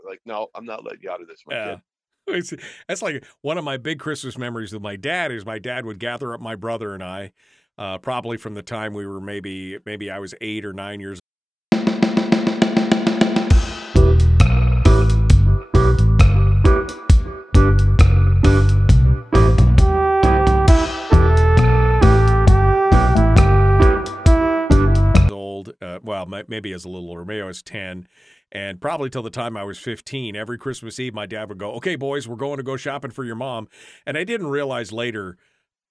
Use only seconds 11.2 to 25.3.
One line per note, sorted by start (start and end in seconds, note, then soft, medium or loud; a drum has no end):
11.72 snare medium
11.87 snare medium
12.03 snare medium
12.17 snare medium
12.32 snare medium
12.47 snare medium
12.62 snare medium
12.77 snare medium
12.92 snare medium
13.07 snare medium
13.21 snare loud
13.36 snare medium
13.50 kick loud
13.50 crash medium
13.95 14.37 E1 loud
13.95 14.08 E4 medium
13.95 14.09 G4 medium
13.95 14.09 B4 medium
13.95 kick medium
13.95 closed hi-hat medium
14.20 closed hi-hat soft
14.40 14.82 B1 medium
14.40 kick loud
14.40 cross-stick loud
14.40 closed hi-hat medium
14.85 15.27 A1 medium
14.85 14.98 E4 medium
14.85 14.99 G4 medium
14.85 14.99 B4 medium
14.85 kick medium
14.85 cross-stick medium
14.85 open hi-hat medium
15.10 closed hi-hat medium
15.30 15.52 G1 medium
15.30 kick loud
15.30 closed hi-hat medium
15.74 15.97 B1 medium
15.74 15.87 E4 medium
15.74 15.88 G4 medium
15.74 15.88 B4 medium
15.74 kick medium
15.74 open hi-hat medium
15.99 16.18 A1 medium
15.99 closed hi-hat soft
16.19 16.61 G1 medium
16.19 kick loud
16.19 cross-stick loud
16.19 closed hi-hat medium
16.64 16.77 E4 medium
16.64 16.78 G4 medium
16.64 16.78 B4 medium
16.64 kick medium
16.64 closed hi-hat medium
16.88 muted clean electric guitar stroke soft
16.88 closed hi-hat soft
17.10 kick loud
17.10 closed hi-hat medium
17.54 17.96 G1 medium
17.54 17.67 D4 medium
17.54 17.68 G4 medium
17.54 17.68 B4 medium
17.54 kick medium
17.54 closed hi-hat medium
17.79 closed hi-hat soft
17.99 18.40 F#1 medium
17.99 kick loud
17.99 cross-stick loud
17.99 closed hi-hat medium
18.43 18.86 G1 medium
18.43 18.56 D4 medium
18.43 18.57 G4 medium
18.43 18.57 B4 medium
18.43 kick medium
18.43 cross-stick medium
18.43 open hi-hat medium
18.69 closed hi-hat soft
18.89 19.11 C2 loud
18.89 kick loud
18.89 closed hi-hat medium
18.89 high tom medium
19.33 19.56 A1 medium
19.33 19.46 E4 medium
19.33 19.46 G4 medium
19.33 19.47 C5 medium
19.33 open hi-hat soft
19.33 mid tom medium
19.58 19.77 B1 medium
19.58 closed hi-hat medium
19.58 mid tom medium
19.78 20.65 G4 medium
19.78 kick loud
19.78 closed hi-hat medium
19.78 mid tom medium
20.23 20.36 E4 medium
20.23 20.36 G4 medium
20.23 20.37 C5 medium
20.23 closed hi-hat medium
20.23 floor tom medium
20.47 closed hi-hat soft
20.47 floor tom medium
20.68 20.84 E4 medium
20.68 kick loud
20.68 closed hi-hat medium
20.68 crash medium
21.12 21.54 E1 medium
21.12 21.40 E2 medium
21.12 21.25 E4 medium
21.12 21.25 G4 medium
21.12 22.03 A4 loud
21.12 21.26 B4 medium
21.12 kick medium
21.12 closed hi-hat medium
21.37 closed hi-hat soft
21.57 21.99 B1 medium
21.57 21.84 B2 medium
21.57 kick loud
21.57 cross-stick loud
21.57 closed hi-hat medium
22.01 22.44 A1 medium
22.01 22.30 A2 medium
22.01 22.15 E4 medium
22.01 22.47 G4 medium
22.01 22.15 G4 medium
22.01 22.15 B4 medium
22.01 kick medium
22.01 cross-stick medium
22.01 open hi-hat medium
22.28 closed hi-hat soft
22.47 22.69 G1 loud
22.47 22.61 G2 medium
22.47 23.12 G4 medium
22.47 kick loud
22.47 closed hi-hat medium
22.92 23.14 B1 medium
22.92 23.06 B2 medium
22.92 23.05 E4 medium
22.92 23.05 G4 medium
22.92 23.06 B4 medium
22.92 kick medium
22.92 open hi-hat soft
23.15 23.36 A1 medium
23.15 23.28 A2 medium
23.15 23.38 E4 medium
23.15 closed hi-hat soft
23.36 23.78 G1 medium
23.36 23.63 G2 medium
23.36 24.00 G4 medium
23.36 kick loud
23.36 cross-stick loud
23.36 closed hi-hat loud
23.80 23.93 E4 medium
23.80 23.94 G4 medium
23.80 23.94 B4 medium
23.80 kick medium
23.80 closed hi-hat medium
24.04 muted clean electric guitar stroke medium
24.04 closed hi-hat soft
24.26 24.68 E4 loud
24.26 kick loud
24.26 closed hi-hat medium
24.70 25.12 G1 medium
24.70 24.98 G2 medium
24.70 24.83 D4 medium
24.70 24.84 G4 medium
24.70 24.84 B4 medium
24.70 kick medium
24.70 closed hi-hat medium
24.95 closed hi-hat soft
25.14 25.29 F#1 medium
25.14 25.29 F#2 medium
25.14 kick loud
25.14 cross-stick medium
25.14 closed hi-hat medium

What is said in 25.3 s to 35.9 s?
old. Uh, well, maybe as a little older, maybe I was ten, and probably till the time I was fifteen. Every Christmas Eve, my dad would go, "Okay, boys, we're going to go shopping for your mom," and I didn't realize later